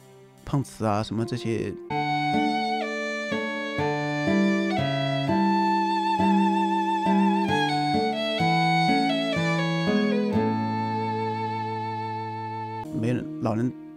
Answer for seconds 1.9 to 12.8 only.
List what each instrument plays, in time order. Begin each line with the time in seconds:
Already playing: nylon-string guitar D3, violin F#5
2.33 nylon-string guitar A3 D4
2.82 violin D5
3.31 nylon-string guitar A3 D4, violin C#5
3.78 nylon-string guitar D3, violin D5
4.26 nylon-string guitar G3 E4
4.70 violin F#5
4.77 nylon-string guitar C#3, violin E5
5.27 nylon-string guitar G3 E4, violin A5
6.19 nylon-string guitar G3 E4
7.06 nylon-string guitar G3 E4
7.46 nylon-string guitar D3, violin G#5
7.69 violin F#5
7.93 nylon-string guitar A3 D4
8.14 violin E5
8.38 nylon-string guitar E3, violin F#5
8.88 nylon-string guitar A3 C#4
9.09 violin E5
9.32 nylon-string guitar E3, violin D5
9.58 violin C#5
9.87 nylon-string guitar G#3 B3
10.12 violin B4
10.33 nylon-string guitar A2 A3 C#4, violin A4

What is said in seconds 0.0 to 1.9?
碰瓷啊什么这些